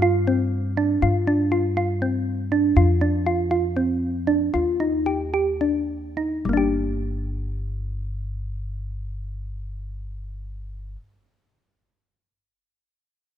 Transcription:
0.00 0.98 G2 medium
0.00 0.21 F4 medium
0.27 0.64 C4 medium
0.77 0.96 D4 medium
1.02 2.73 G2 medium
1.02 1.21 F4 medium
1.27 1.46 D4 medium
1.52 1.70 F4 medium
1.77 1.95 F4 medium
2.02 2.39 C4 medium
2.52 2.70 D4 medium
2.76 4.50 F2 medium
2.76 2.95 F4 medium
3.01 3.20 D4 medium
3.27 3.45 F4 medium
3.51 3.70 F4 medium
3.77 4.15 C4 medium
4.27 4.47 D4 medium
4.54 6.42 D#2 medium
4.54 4.73 F4 medium
4.80 5.00 D#4 medium
5.06 5.27 G4 medium
5.34 5.54 G4 medium
5.61 6.03 D4 medium
6.17 6.38 D#4 medium
6.45 10.95 G1 medium
6.45 10.95 G3 medium
6.49 10.99 A#3 medium
6.53 11.03 D4 medium
6.53 11.07 G4 medium

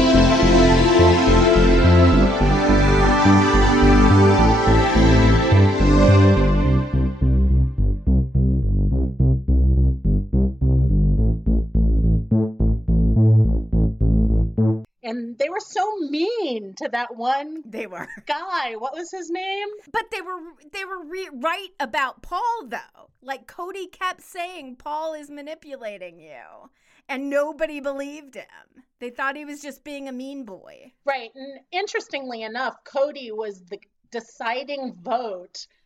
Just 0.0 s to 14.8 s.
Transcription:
0.00 2.08 C4 medium
0.00 2.08 E4 medium
0.00 2.10 F4 medium
0.00 2.10 A4 medium
0.00 2.08 E5 loud
0.14 0.26 F1 medium
0.42 0.67 F1 medium
0.70 0.83 F1 medium
0.99 1.11 F2 medium
1.27 1.40 F1 medium
1.56 1.80 F1 medium
1.84 2.09 F2 medium
2.12 2.25 G1 loud
2.12 4.36 B3 medium
2.12 4.36 D4 medium
2.12 6.61 G4 medium
2.12 5.48 A4 medium
2.12 4.36 D5 medium
2.40 2.53 G1 medium
2.69 2.94 G1 loud
2.97 3.09 G1 medium
3.25 3.38 G2 medium
3.54 3.66 G1 medium
3.82 4.07 G1 medium
4.10 4.35 G2 medium
4.38 4.51 A1 loud
4.38 5.51 C4 medium
4.38 5.51 E4 medium
4.38 5.51 E5 medium
4.67 4.79 A1 medium
4.95 5.20 A1 loud
5.23 5.36 A1 medium
5.52 5.64 G2 medium
5.52 6.64 D4 medium
5.52 6.64 C5 medium
5.80 6.05 G1 medium
6.08 6.33 G2 loud
6.37 6.61 G1 medium
6.65 6.77 C2 loud
6.93 7.06 C2 medium
7.21 7.46 C2 medium
7.50 7.62 C2 medium
7.78 7.91 G1 medium
8.07 8.19 C2 medium
8.35 8.60 C2 medium
8.63 8.88 G1 medium
8.91 9.04 C2 loud
9.20 9.32 C2 medium
9.48 9.73 C2 medium
9.76 9.89 C2 medium
10.05 10.17 G1 medium
10.33 10.45 C2 medium
10.61 10.86 C2 medium
10.90 11.14 G1 medium
11.18 11.30 A1 loud
11.46 11.59 A1 medium
11.75 11.99 A1 loud
12.03 12.15 A1 medium
12.31 12.44 A2 medium
12.60 12.72 A1 medium
12.88 13.13 A1 medium
13.16 13.41 A2 medium
13.45 13.57 A1 loud
13.73 13.85 A1 medium
14.01 14.25 A1 medium
14.29 14.42 A1 medium
14.58 14.70 A2 medium

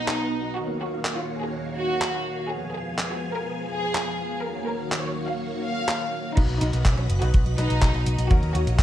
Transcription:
0.00 0.55 B2 medium
0.00 0.55 B3 medium
0.00 0.47 D#4 medium
0.00 0.53 F#4 medium
0.00 0.55 D#5 medium
0.00 0.55 F#5 medium
0.08 clap loud
0.56 2.48 D#3 medium
0.56 2.48 A#3 medium
0.56 2.48 F#4 medium
0.56 0.78 F#4 medium
0.56 2.48 C#5 medium
0.56 6.33 F5 medium
0.80 1.12 F#4 medium
1.05 clap loud
1.17 1.38 F4 medium
1.41 1.73 G#4 medium
1.77 2.40 F#4 medium
2.02 clap loud
2.50 4.42 F3 medium
2.50 4.42 B3 medium
2.50 2.71 G#4 medium
2.50 4.42 G#4 medium
2.50 4.42 G#5 medium
2.74 3.06 G#4 medium
2.98 clap loud
3.11 3.32 F#4 medium
3.35 3.66 A#4 medium
3.71 4.34 G#4 medium
3.95 clap loud
4.43 6.35 D#3 medium
4.43 6.35 A#3 medium
4.43 6.35 F#4 medium
4.43 4.65 A#4 medium
4.43 6.35 C#5 medium
4.67 4.99 A#4 medium
4.92 clap loud
5.04 5.25 C#5 medium
5.28 5.60 F5 medium
5.64 6.27 F5 medium
5.89 clap loud
6.37 6.46 B1 loud
6.37 7.19 B2 medium
6.37 7.19 F#3 medium
6.37 7.19 B3 medium
6.37 6.58 D#4 loud
6.37 7.19 D#4 medium
6.37 8.83 F#4 medium
6.37 7.19 B4 medium
6.37 8.29 B4 medium
6.37 8.83 D#5 medium
6.37 8.29 B5 medium
6.37 kick loud
6.37 closed hi-hat medium
6.37 crash loud
6.49 6.58 B1 medium
6.49 closed hi-hat soft
6.61 6.70 B1 loud
6.61 6.93 D#4 loud
6.61 closed hi-hat loud
6.73 6.82 B1 medium
6.73 closed hi-hat medium
6.85 6.94 B1 loud
6.85 kick loud
6.85 clap loud
6.85 closed hi-hat medium
6.97 7.06 B1 medium
6.97 7.19 C#4 medium
6.97 closed hi-hat soft
7.10 7.19 F#1 medium
7.10 closed hi-hat medium
7.21 7.31 B1 medium
7.21 7.37 B2 medium
7.21 7.37 F#3 medium
7.21 7.37 B3 medium
7.21 7.37 D#4 medium
7.21 7.53 F#4 medium
7.21 7.37 B4 medium
7.21 closed hi-hat medium
7.34 7.43 B1 loud
7.34 kick loud
7.34 closed hi-hat medium
7.46 7.55 B1 medium
7.46 closed hi-hat soft
7.58 7.67 B1 medium
7.58 8.28 B2 medium
7.58 8.28 F#3 medium
7.58 8.28 B3 medium
7.58 8.21 D#4 loud
7.58 8.28 D#4 medium
7.58 8.28 B4 medium
7.58 closed hi-hat medium
7.70 7.79 B1 medium
7.70 closed hi-hat medium
7.82 7.91 B1 loud
7.82 kick loud
7.82 clap loud
7.82 closed hi-hat medium
7.94 8.03 B1 medium
7.94 closed hi-hat soft
8.06 8.15 B1 medium
8.06 closed hi-hat loud
8.18 8.28 B1 medium
8.18 closed hi-hat medium
8.31 8.40 D#2 loud
8.31 8.83 F#3 medium
8.31 8.83 C#4 medium
8.31 8.83 D#4 medium
8.31 8.52 F#4 loud
8.31 8.83 A#4 medium
8.31 8.83 C#5 medium
8.31 8.83 A#5 medium
8.31 kick loud
8.31 closed hi-hat medium
8.43 8.52 D#2 medium
8.43 closed hi-hat soft
8.55 8.64 D#2 loud
8.55 8.83 F#4 medium
8.55 closed hi-hat medium
8.67 8.76 A#1 medium
8.67 closed hi-hat medium
8.79 8.83 D#2 loud
8.79 kick loud
8.79 clap loud
8.79 closed hi-hat medium

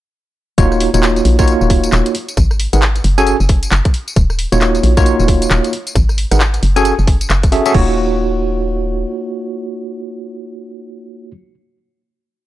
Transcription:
0.58 0.88 D#1 loud
0.58 0.89 A#3 loud
0.58 0.89 D#4 medium
0.58 0.89 F4 medium
0.58 0.89 F#4 medium
0.58 0.89 C#5 loud
0.58 kick loud
0.58 closed hi-hat medium
0.58 tambourine medium
0.72 cross-stick soft
0.72 tambourine soft
0.80 open hi-hat loud
0.94 1.21 D#1 medium
0.94 1.36 A#3 medium
0.94 1.36 D#4 medium
0.94 1.36 F4 medium
0.94 1.36 F#4 medium
0.94 1.36 C#5 medium
0.94 closed hi-hat medium
0.94 tambourine medium
1.03 clap loud
1.03 tambourine medium
1.16 closed hi-hat soft
1.16 tambourine soft
1.25 1.55 A#1 medium
1.25 open hi-hat loud
1.39 2.14 A#3 loud
1.39 2.14 D#4 medium
1.39 2.14 F4 medium
1.39 2.14 F#4 medium
1.39 2.14 C#5 loud
1.39 kick loud
1.39 closed hi-hat medium
1.39 tambourine medium
1.48 closed hi-hat medium
1.48 tambourine medium
1.61 1.89 D#1 medium
1.61 tambourine soft
1.70 kick loud
1.70 open hi-hat loud
1.84 closed hi-hat medium
1.84 tambourine medium
1.92 2.02 D#1 loud
1.92 clap loud
1.92 tambourine soft
2.06 closed hi-hat medium
2.06 tambourine soft
2.15 open hi-hat loud
2.28 closed hi-hat soft
2.28 tambourine medium
2.37 2.67 G#1 loud
2.37 kick loud
2.37 closed hi-hat medium
2.37 tambourine medium
2.51 cross-stick soft
2.51 tambourine soft
2.60 open hi-hat loud
2.73 3.01 G#1 medium
2.73 2.82 D#4 medium
2.73 2.82 G#4 medium
2.73 2.82 A#4 medium
2.73 2.82 B4 medium
2.73 2.82 F#5 medium
2.73 closed hi-hat medium
2.73 tambourine medium
2.82 clap loud
2.82 tambourine soft
2.96 closed hi-hat soft
2.96 tambourine soft
3.04 3.35 F#1 medium
3.04 open hi-hat loud
3.18 3.35 C#4 loud
3.18 3.35 F#4 medium
3.18 3.35 G#4 medium
3.18 3.35 A4 medium
3.18 3.35 G#5 loud
3.18 closed hi-hat medium
3.18 tambourine medium
3.27 closed hi-hat medium
3.27 tambourine medium
3.40 3.68 F#1 medium
3.40 tambourine soft
3.49 kick loud
3.49 open hi-hat loud
3.63 closed hi-hat medium
3.63 tambourine medium
3.71 3.82 F#1 loud
3.71 clap loud
3.71 tambourine medium
3.85 kick loud
3.85 closed hi-hat medium
3.85 tambourine soft
3.94 open hi-hat medium
4.08 closed hi-hat soft
4.08 tambourine medium
4.16 4.47 D#1 loud
4.16 kick loud
4.16 closed hi-hat medium
4.16 tambourine medium
4.30 cross-stick soft
4.30 tambourine soft
4.39 open hi-hat loud
4.52 4.80 D#1 medium
4.52 4.94 A#3 medium
4.52 4.94 D#4 medium
4.52 4.94 F4 medium
4.52 4.94 F#4 medium
4.52 4.94 C#5 medium
4.52 closed hi-hat medium
4.52 tambourine medium
4.61 clap loud
4.61 tambourine soft
4.75 closed hi-hat soft
4.75 tambourine soft
4.83 5.14 A#1 medium
4.83 open hi-hat medium
4.97 5.72 A#3 loud
4.97 5.72 D#4 medium
4.97 5.72 F4 medium
4.97 5.72 F#4 medium
4.97 5.72 C#5 loud
4.97 kick loud
4.97 closed hi-hat soft
4.97 tambourine medium
5.06 closed hi-hat medium
5.06 tambourine medium
5.19 5.47 D#1 medium
5.19 tambourine soft
5.28 kick loud
5.28 open hi-hat loud
5.42 closed hi-hat medium
5.42 tambourine medium
5.51 5.61 D#1 loud
5.51 clap loud
5.51 tambourine medium
5.64 closed hi-hat medium
5.64 tambourine soft
5.73 open hi-hat medium
5.87 closed hi-hat soft
5.87 tambourine medium
5.95 6.26 G#1 loud
5.95 kick loud
5.95 closed hi-hat medium
5.95 tambourine medium
6.09 cross-stick soft
6.09 tambourine soft
6.18 open hi-hat loud
6.31 6.59 G#1 medium
6.31 6.41 D#4 medium
6.31 6.41 G#4 medium
6.31 6.41 A#4 medium
6.31 6.41 B4 medium
6.31 6.41 F#5 medium
6.31 cross-stick medium
6.31 closed hi-hat medium
6.31 tambourine medium
6.40 clap loud
6.40 tambourine medium
6.54 closed hi-hat soft
6.54 tambourine soft
6.63 6.93 F#1 medium
6.63 open hi-hat medium
6.76 6.94 C#4 loud
6.76 6.94 F#4 medium
6.76 6.94 G#4 medium
6.76 6.94 A4 medium
6.76 6.94 G#5 loud
6.76 closed hi-hat medium
6.76 tambourine medium
6.85 closed hi-hat medium
6.85 tambourine medium
6.99 7.26 F#1 medium
6.99 tambourine soft
7.07 kick loud
7.07 open hi-hat loud
7.21 closed hi-hat medium
7.21 tambourine medium
7.30 7.60 F#1 medium
7.30 clap loud
7.30 tambourine medium
7.43 kick loud
7.43 closed hi-hat medium
7.43 tambourine soft
7.52 7.64 C#4 medium
7.52 7.64 F#4 medium
7.52 7.64 G#4 medium
7.52 7.64 A4 medium
7.52 7.64 E5 loud
7.52 open hi-hat medium
7.66 7.74 C#4 loud
7.66 7.73 F#4 medium
7.66 7.73 G#4 medium
7.66 7.73 A4 medium
7.66 7.74 E5 loud
7.66 closed hi-hat soft
7.66 tambourine medium
7.74 9.05 D#1 loud
7.74 11.31 A#3 medium
7.74 11.31 F4 medium
7.74 11.31 F#4 medium
7.74 11.31 C#5 medium
7.74 kick loud
7.74 crash medium

